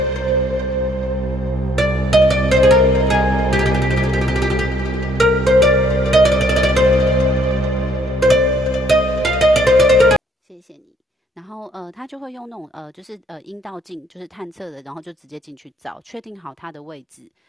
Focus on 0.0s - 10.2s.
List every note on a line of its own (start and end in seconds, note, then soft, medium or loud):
0.00 1.10 C5 medium
0.10 4.69 C2 medium
1.78 2.12 D5 medium
2.13 2.30 D#5 medium
2.30 2.51 D5 medium
2.51 2.65 C5 medium
2.63 2.71 G#4 medium
2.71 3.10 A#4 medium
3.10 3.52 G#4 medium
3.53 3.58 G4 medium
3.59 3.64 G4 soft
3.66 3.73 G4 medium
3.75 3.81 G4 soft
3.82 3.89 G4 soft
3.91 3.96 G4 soft
3.97 4.02 G4 soft
4.04 4.11 G4 soft
4.13 4.20 G4 soft
4.21 4.27 G4 soft
4.28 4.35 G4 soft
4.36 4.41 G4 soft
4.42 4.49 G4 soft
4.50 4.57 G4 soft
4.59 4.65 G4 soft
4.70 9.28 C2 medium
5.20 5.44 A#4 medium
5.47 5.62 C5 medium
5.62 6.12 D5 medium
6.13 6.24 D#5 medium
6.25 6.30 D5 medium
6.32 6.38 D5 medium
6.41 6.47 D5 medium
6.49 6.55 D5 medium
6.56 6.62 D5 medium
6.63 6.69 D5 medium
6.76 7.90 C5 medium
8.22 8.29 C5 medium
8.30 8.89 D5 medium
8.89 9.23 D#5 medium
9.25 10.16 C2 medium
9.25 9.40 F5 medium
9.41 9.54 D#5 medium
9.56 9.66 D5 medium
9.67 9.78 C5 medium
9.80 9.89 D5 medium
9.89 10.00 C5 medium
10.00 10.10 A#4 medium
10.11 10.16 G#4 medium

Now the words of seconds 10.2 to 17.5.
谢谢你。然后呃，他就会用那种呃，就是呃阴道镜，就是探测的，然后就直接进去找，确定好它的位置，